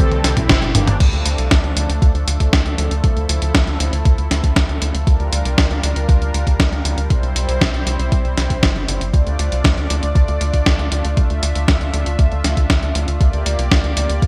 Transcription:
Already playing: E3 G3 C4 G4
0.00 C4 A4
0.12 C2, closed hi-hat, high tom
0.24 C2, snare, closed hi-hat
0.37 C2 C4 E4, kick, closed hi-hat, mid tom
0.49 G1, kick, snare, closed hi-hat, mid tom
0.62 G1, closed hi-hat
0.75 G1 A#3 D4, closed hi-hat, mid tom
0.87 G1, closed hi-hat, mid tom
1.00 D2 F3 A3 D4 A4, kick, closed hi-hat, crash
1.13 D2, closed hi-hat
1.26 D2, closed hi-hat
1.38 C2, closed hi-hat
1.51 D2, kick, snare, closed hi-hat
1.64 D2, closed hi-hat
1.76 D2, closed hi-hat
1.89 D2, closed hi-hat
2.02 D2, kick, closed hi-hat
2.14 D2, closed hi-hat
2.27 D2, closed hi-hat
2.40 D2, kick, closed hi-hat
2.53 D2, kick, snare, closed hi-hat
2.66 D2, closed hi-hat
2.78 D2, closed hi-hat
2.91 D2, closed hi-hat
3.04 C2 E4, kick, closed hi-hat
3.16 D2, closed hi-hat
3.29 D2, closed hi-hat
3.42 D2, closed hi-hat
3.55 D2, kick, snare, closed hi-hat
3.67 D2, closed hi-hat
3.80 D2, closed hi-hat
3.93 D2, closed hi-hat
4.05 D2, kick, closed hi-hat
4.18 D2, closed hi-hat
4.31 D2, snare, closed hi-hat
4.44 D2, kick, closed hi-hat
4.56 D2, kick, snare, closed hi-hat
4.69 D2, closed hi-hat
4.82 D2, closed hi-hat
4.94 D2, closed hi-hat
5.07 D2 G3 D4 F4 A#4, kick, closed hi-hat
5.20 D2, closed hi-hat
5.32 D2, closed hi-hat
5.45 C2, closed hi-hat
5.58 D2, kick, snare, closed hi-hat
5.71 D2, closed hi-hat
5.83 D2, closed hi-hat
5.96 D2, closed hi-hat
6.09 D2, kick, closed hi-hat
6.21 D2, closed hi-hat
6.34 D2, closed hi-hat
6.47 D2, kick, closed hi-hat
6.60 D2, kick, snare, closed hi-hat
6.72 D2, closed hi-hat
6.85 D2, closed hi-hat
6.97 D2, closed hi-hat
7.10 C2 C4 E4 C5, kick, closed hi-hat
7.23 C2, closed hi-hat
7.35 C2, closed hi-hat
7.48 C2, closed hi-hat
7.61 C2, kick, snare, closed hi-hat
7.73 C2, closed hi-hat
7.86 C2, closed hi-hat
7.99 C2, closed hi-hat
8.12 C2, kick, closed hi-hat
8.24 C2, closed hi-hat
8.37 C2, snare, closed hi-hat
8.50 C2, kick, closed hi-hat
8.63 G1, kick, snare, closed hi-hat
8.75 G1, closed hi-hat
8.88 G1, closed hi-hat
9.01 G1, closed hi-hat
9.13 D2 A3 D4 F4 D5, kick, closed hi-hat
9.27 D2, closed hi-hat
9.39 D2, closed hi-hat
9.52 C2, closed hi-hat
9.64 D2, kick, snare, closed hi-hat
9.77 D2, closed hi-hat
9.90 D2, closed hi-hat
10.03 D2, closed hi-hat
10.15 D2, kick, closed hi-hat
10.28 D2, closed hi-hat
10.41 D2, closed hi-hat
10.54 D2, kick, closed hi-hat
10.66 D2, kick, snare, closed hi-hat
10.79 D2, closed hi-hat
10.92 D2, closed hi-hat
11.05 D2, closed hi-hat
11.17 C2 E5, kick, closed hi-hat
11.30 D2, closed hi-hat
11.43 D2, closed hi-hat
11.55 D2, closed hi-hat
11.68 D2, kick, snare, closed hi-hat
11.81 D2, closed hi-hat
11.94 D2, closed hi-hat
12.06 D2, closed hi-hat
12.19 D2, kick, closed hi-hat
12.32 D2, closed hi-hat
12.44 D2, snare, closed hi-hat
12.57 D2, kick, closed hi-hat
12.70 D2, kick, snare, closed hi-hat
12.82 D2, closed hi-hat
12.95 D2, closed hi-hat
13.08 D2, closed hi-hat
13.21 D2 A#3 G4 D5, kick, closed hi-hat
13.33 D2, closed hi-hat
13.46 D2, closed hi-hat
13.59 C2, closed hi-hat
13.71 D2, kick, snare, closed hi-hat
13.84 D2, closed hi-hat
13.97 D2, closed hi-hat
14.09 D2, closed hi-hat
14.22 D2, kick, closed hi-hat

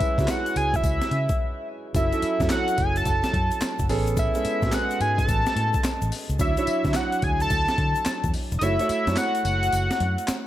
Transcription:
Already playing: G#3 C#4 E4 B4 E5
0.00 muted fingered electric bass stroke, kick, closed hi-hat, tambourine
0.18 C#3 G#3 C#4 E4 F#4, kick, snare, closed hi-hat, shaker
0.28 F#5, snare, clap, closed hi-hat, tambourine, shaker
0.46 closed hi-hat, shaker
0.56 C#2 G#5, closed hi-hat, tambourine
0.74 E5, kick, closed hi-hat, shaker
0.84 C#2, kick, closed hi-hat, tambourine, shaker
1.01 snare, closed hi-hat, shaker
1.11 C#3, closed hi-hat
1.29 kick, closed hi-hat, shaker
1.95 F#1 F#3 C#4 E4 A4 E5, kick, closed hi-hat, tambourine, shaker
2.12 F#3 C#4 E4 A4, closed hi-hat, shaker
2.22 muted fingered electric bass stroke, closed hi-hat, tambourine
2.40 F#2 F#3 C#4 E4 A4, kick, snare, closed hi-hat, shaker
2.49 F#5, snare, clap, closed hi-hat, tambourine, shaker
2.68 closed hi-hat, shaker
2.78 F#1 G#5, kick, closed hi-hat, tambourine
2.96 A5, closed hi-hat, shaker
3.05 F#1, kick, closed hi-hat, tambourine, shaker
3.24 snare, closed hi-hat, shaker
3.34 F#2, kick, closed hi-hat
3.51 closed hi-hat, shaker
3.61 muted fingered electric bass stroke, snare, clap, closed hi-hat, tambourine, shaker
3.79 F#1, kick, closed hi-hat, shaker
3.89 A1 B3 C#4 G#4 A4, open hi-hat, tambourine
4.07 closed hi-hat, shaker
4.17 E5, kick, closed hi-hat, tambourine, shaker
4.35 G#3 B3 C#4 A4, closed hi-hat, shaker
4.45 muted fingered electric bass stroke, closed hi-hat, tambourine
4.62 A2 G#3 B3 C#4 F#4, kick, snare, closed hi-hat, shaker
4.71 G#4 F#5, snare, clap, closed hi-hat, tambourine, shaker
4.90 closed hi-hat, shaker
5.00 G#2 G#5, closed hi-hat, tambourine
5.18 A5, kick, closed hi-hat, shaker
5.28 A1, kick, closed hi-hat, tambourine, shaker
5.46 snare, closed hi-hat, shaker
5.56 A2, closed hi-hat
5.74 kick, closed hi-hat, shaker
5.84 muted fingered electric bass stroke, snare, clap, closed hi-hat, tambourine, shaker
6.02 A1, closed hi-hat, shaker
6.12 open hi-hat, tambourine
6.29 C#2, closed hi-hat, shaker
6.39 D2 F#3 D4 E4 C#5 E5, kick, closed hi-hat, tambourine, shaker
6.57 F#3 D4 E4 C#5, closed hi-hat, shaker
6.67 muted fingered electric bass stroke, closed hi-hat, tambourine
6.85 D3 F#3 D4 E4 C#5, kick, snare, closed hi-hat, shaker
6.94 F#5, snare, clap, closed hi-hat, tambourine, shaker
7.12 closed hi-hat, shaker
7.22 D2 G#5, kick, closed hi-hat, tambourine
7.40 A5, closed hi-hat, shaker
7.50 D2, kick, closed hi-hat, tambourine, shaker
7.68 snare, closed hi-hat, shaker
7.78 D3, kick, closed hi-hat
7.95 closed hi-hat, shaker
8.05 muted fingered electric bass stroke, snare, clap, closed hi-hat, tambourine, shaker
8.24 E2, kick, closed hi-hat, shaker
8.34 open hi-hat, tambourine
8.52 E1, closed hi-hat, shaker
8.59 F#1 A3 E4 F#4 D#5, closed hi-hat, tambourine, shaker
8.63 C#5 E5
8.79 A3 E4 F#4 C#5, closed hi-hat, shaker
8.89 muted fingered electric bass stroke, closed hi-hat, tambourine
9.07 F#2 A3 E4 F#4 C#5, snare, closed hi-hat, shaker
9.16 F#5, snare, clap, closed hi-hat, tambourine, shaker
9.35 closed hi-hat, shaker
9.45 F#1 F#5, closed hi-hat, tambourine
9.63 closed hi-hat, shaker
9.73 F#1, closed hi-hat, tambourine, shaker
9.91 snare, closed hi-hat, shaker
10.00 F#2, closed hi-hat
10.18 closed hi-hat, shaker
10.28 muted fingered electric bass stroke, snare, clap, closed hi-hat, tambourine, shaker

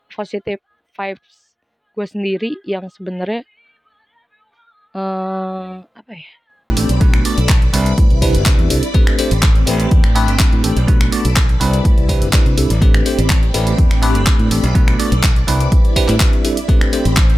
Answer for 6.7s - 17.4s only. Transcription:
Already playing: C4 G4 D5 B5
6.77 A1 A3 C4 D4 G4 A4, open hi-hat
6.89 B1, closed hi-hat
7.01 A3 B3 D4 F#4 A4 B4, kick, closed hi-hat
7.14 finger snap, closed hi-hat
7.25 A3 B3 D4 F#4 D5, open hi-hat
7.38 B1, closed hi-hat
7.49 finger snap, kick, clap, closed hi-hat
7.62 closed hi-hat
7.73 C2 G3 C4 D4 E4 B4, open hi-hat
7.86 closed hi-hat
7.98 A2, kick, closed hi-hat
8.10 C2, closed hi-hat
8.21 G3 C4 D4 E4 B4, kick, open hi-hat
8.35 G1, closed hi-hat
8.46 C2 G3 C4 D4 E4 B4, kick, clap, closed hi-hat
8.59 E2, closed hi-hat
8.70 C2 G3 C4 D4 E4 A4, open hi-hat
8.83 closed hi-hat
8.94 A3 C4 D4 G4 B4, kick, closed hi-hat
9.07 finger snap, closed hi-hat
9.18 A3 C4 D4 G4 C5, open hi-hat
9.31 A1, closed hi-hat
9.42 finger snap, kick, clap, closed hi-hat
9.55 closed hi-hat
9.67 A1 A3 C4 D4 G4 B4, open hi-hat
9.80 closed hi-hat
9.91 E2, kick, closed hi-hat
10.04 A1, finger snap, closed hi-hat
10.15 A3 C4 D4 G4 B4, open hi-hat
10.28 G1, closed hi-hat
10.39 A3 C4 D4 G4 B4, kick, clap, closed hi-hat
10.52 A2, closed hi-hat
10.63 A1 A3 C4 D4 G4 A4, open hi-hat
10.77 B1, closed hi-hat
10.87 A3 B3 D4 F#4 A4 B4, kick, closed hi-hat
11.01 finger snap, closed hi-hat
11.12 A3 B3 D4 F#4 D5, open hi-hat
11.25 B1, closed hi-hat
11.36 finger snap, kick, clap, closed hi-hat
11.49 closed hi-hat
11.60 C2 G3 C4 D4 E4 B4, open hi-hat
11.74 closed hi-hat
11.85 A2, kick, closed hi-hat
11.97 C2, closed hi-hat
12.08 G3 C4 D4 E4 B4, kick, open hi-hat
12.22 G1, closed hi-hat
12.33 G3 C4 D4 E4 B4, kick, clap, closed hi-hat
12.46 C3, closed hi-hat
12.57 C2 G3 C4 D4 E4 A4, open hi-hat
12.70 A1, closed hi-hat
12.81 A3 C4 D4 G4 B4 D5 B5, kick, closed hi-hat
12.94 finger snap, closed hi-hat
13.05 A3 C4 D4 G4 C5, open hi-hat
13.18 A1, closed hi-hat
13.30 finger snap, kick, clap, closed hi-hat
13.43 closed hi-hat
13.54 A1 A3 C4 D4 G4 B4, open hi-hat
13.67 closed hi-hat
13.78 E2, kick, closed hi-hat
13.91 A1, finger snap, closed hi-hat
14.02 A3 C4 D4 G4 B4, open hi-hat
14.15 G1, closed hi-hat
14.26 A3 C4 D4 G4 B4, kick, clap, closed hi-hat
14.39 A2, closed hi-hat
14.51 A1 A3 C4 D4 G4 A4, open hi-hat
14.64 B1, closed hi-hat
14.75 A3 B3 D4 F#4 A4 B4, kick, closed hi-hat
14.88 finger snap, closed hi-hat
14.99 A3 B3 D4 F#4 D5, open hi-hat
15.12 B1, closed hi-hat
15.23 finger snap, kick, clap, closed hi-hat
15.36 closed hi-hat
15.47 C2 G3 C4 D4 E4 B4 B5, open hi-hat
15.60 closed hi-hat
15.72 kick, closed hi-hat
15.85 closed hi-hat
15.96 G3 C4 D4 E4 B4, kick, open hi-hat
16.08 A2, clap, closed hi-hat
16.20 G3 C4 D4 B4, kick, clap, closed hi-hat
16.33 closed hi-hat
16.44 G3 C4 D4 E4 A4, open hi-hat
16.57 closed hi-hat
16.68 A3 C4 D4 G4 B4 D5, kick, closed hi-hat
16.81 finger snap, closed hi-hat
16.92 A3 C4 D4 G4 C5, open hi-hat
17.05 A1, closed hi-hat
17.17 finger snap, kick, clap, closed hi-hat
17.30 closed hi-hat

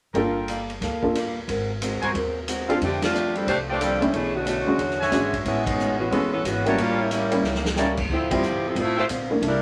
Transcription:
0.14 G1 G3 A#3 D4 F4 A4 A#4 G5, kick, ride
0.18 A4
0.48 G3 A#3 F4 A4, hi-hat pedal, ride
0.70 ride
0.81 D2 G3 A#3 F4 A4, kick, snare, ride
1.02 A#3 D4 F4 A4, kick
1.15 G3 A#3 F4 A4, hi-hat pedal, ride
1.48 G#1 G#3 C4 F#4 A#4, kick, ride
1.81 G#3 C4 F#4 A#4, hi-hat pedal, ride
2.02 G1 F#4 A#4 C5 G#5, ride
2.14 D#2 G#3 C4 F#4 A#4, kick, ride
2.48 G#3 C4 F#4 A#4, hi-hat pedal, ride
2.68 F3 C4 D4 F4 G4 A4 D5 F5, ride
2.80 F2 D3 F3 A3 C4 D4 G4, kick, ride
3.02 A3 C4 D4 F4, snare, ride
3.13 F3 A3 D4 G4, hi-hat pedal
3.35 G3 C4 D4 A4, ride
3.47 C2 F3 A3 D4 G4 C5, kick, ride
3.68 A3 D4 F4 G4 A4 C5 D5 G5
3.80 F3 G3 A3 C4 D4 G4 A4, hi-hat pedal, ride
4.00 G3 A3 C4 C#4 D4 E4 A4, ride
4.12 B1 B2 E3 A3 C#4 D4 G#4, kick, ride
4.16 E4
4.35 D3 A3 C#4 F#4
4.45 B2 D3 A3 C#4 D4 E4 F#4, hi-hat pedal, ride
4.66 G#3 C#4 D4 F#4, muted upright bass stroke
4.78 E2 E3 D4 G#4 C#5, kick, ride
4.90 snare
5.00 F#4 C#5 E5 G#5, snare
5.11 G#1 E3 G#3 C#4 D4 F#4 G#4 C#5, hi-hat pedal, ride
5.33 kick, ride
5.45 A1 A2 G#3 B3 C#4 E4 F#4, kick, ride
5.66 G#3 B3 C#4 D#4, kick, ride
5.79 A2 G#3 C#4 F#4, hi-hat pedal
5.98 E3 B3 C#4 F#4
6.10 E1 A2 E3 G#3 B3 C#4 F#4 A4, kick, ride
6.14 F#4
6.32 E3 B3 C#4 A4
6.44 G#1 A2 E3 G#3 B3 C#4 F#4, hi-hat pedal, ride
6.65 E3 G3 A#3 B3 C#4 E4 F#4 G4 A#4 C#5 A5, ride
6.77 A1 A2 G3 A#3 C#4 D4 F4, kick, ride
7.00 G3 A#3 C#4 E4
7.11 A2 G3 A#3 C#4 E4, hi-hat pedal, ride
7.31 G3 A#3 C#4 E4, ride
7.43 C#2 A2 G3 A#3, snare
7.47 C#4
7.55 snare
7.65 snare
7.76 A2 G3 A#3 C#4 E4 G4 A#4 C#5 A5, snare, hi-hat pedal
7.97 kick, crash
8.09 D2 D3 F3 G3 C4 E4 F4 A4, kick
8.31 F3 G3 C4 E4 G4, kick, ride
8.43 D3 G3 C4 F4, hi-hat pedal
8.67 F3 C4 E4 A4
8.75 A1 D3 G3 A3 C4 F4, kick, ride
8.79 E4 C5
8.96 A3 E4 F4 C5 E5 G5
9.09 A#1 D3 G3 C4 F4, hi-hat pedal, ride
9.30 E3 A3 A#3 D4
9.40 C2 C3 A#3 E4 A4, kick, ride
9.47 G3 D4 E4 A#4

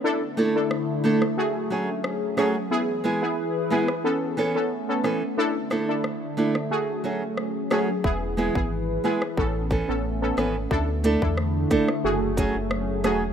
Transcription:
0.04 D3 A3 D4 E4 A4
0.37 A3 D4 E4 A4
0.55 D4 E4 A4
0.71 cross-stick
1.04 A3 D4 E4 A4
1.22 cross-stick
1.37 F#3 A3 C#4 F#4 G#4
1.70 F#3 A3 C#4 G#4
2.04 cross-stick
2.37 F#3 A3 C#4 F#4 G#4, cross-stick
2.71 E3 B3 E4 G#4 B4
3.04 G#3 B3 E4 G#4
3.22 B3 E4 G#4
3.70 G#3 B3 E4 G#4
3.88 cross-stick
4.04 A3 B3 C#4 A4
4.37 E3 B3 C#4 A4
4.55 B3 C#4 A4
4.88 B3 C#4 A4
5.04 E3 B3 C#4 A4, cross-stick
5.37 D3 A3 D4 E4 A4
5.70 A3 D4 E4 A4, cross-stick
5.88 D4 E4 A4
6.04 cross-stick
6.37 A3 D4 E4 A4
6.55 cross-stick
6.71 F#3 A3 C#4 F#4 G#4
7.04 F#3 A3 C#4 G#4
7.37 cross-stick
7.70 F#3 A3 C#4 F#4 G#4, cross-stick
8.04 E1 E3 B3 E4 G#4 B4, kick
8.37 G#3 B3 E4 G#4
8.55 G#1 B3 E4 G#4, kick
9.04 G#3 B3 E4 G#4
9.22 cross-stick
9.37 A1 A3 B3 C#4 A4, kick
9.70 E3 B3 C#4 A4, kick
9.88 A1 B3 C#4 A4
10.22 B3 C#4 A4
10.37 G#1 E3 B3 C#4 A4, cross-stick
10.71 D2 D3 A3 D4 E4 A4, kick
11.04 A3 D4 E4 A4, closed hi-hat
11.22 E2 D4 E4 A4, kick
11.38 cross-stick
11.70 A3 D4 E4 A4, kick, closed hi-hat
11.88 cross-stick
12.04 F#1 F#3 A3 C#4 F#4 G#4
12.37 F#3 A3 C#4 G#4, kick, closed hi-hat
12.55 F#1
12.71 cross-stick
13.04 E1 F#3 A3 C#4 F#4 G#4, cross-stick, closed hi-hat

